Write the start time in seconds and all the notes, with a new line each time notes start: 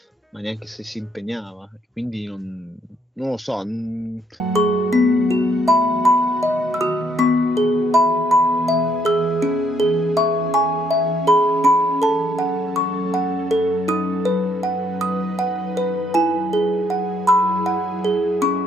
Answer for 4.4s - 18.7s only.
Already playing: F#3 A3 F#4 A4 F#5 A5
4.55 G#4 C#6
4.92 B3 F#4
5.31 F#4
5.68 E5 B5
6.05 B5
6.43 D#5
6.74 E6
6.81 F#4 D#6
7.19 E3 B3 G#4 C#6
7.57 G#4
7.94 E5 B5
8.31 B5
8.68 E5
9.05 G#4 E6
9.42 C#4
9.80 G#4
10.17 E5 C#6
10.54 G#5 C#6
10.91 E5
11.27 G#4 B5
11.64 F#3 C#4 A4 B5
12.02 A4 A5
12.39 F#5
12.76 C#6
13.14 F#5
13.51 A4
13.88 D#4 B4 D#6
14.25 B4
14.63 F#5
15.01 D#6
15.39 F#5
15.77 B4
16.14 F#3 E4 G#4 G#5
16.53 G#4
16.90 F#5
17.27 B5 E6
17.66 F#5
18.04 G#4
18.42 C#4 C#6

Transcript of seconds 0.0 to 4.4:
ma neanche se si impegnava. Quindi non, non lo so, mm,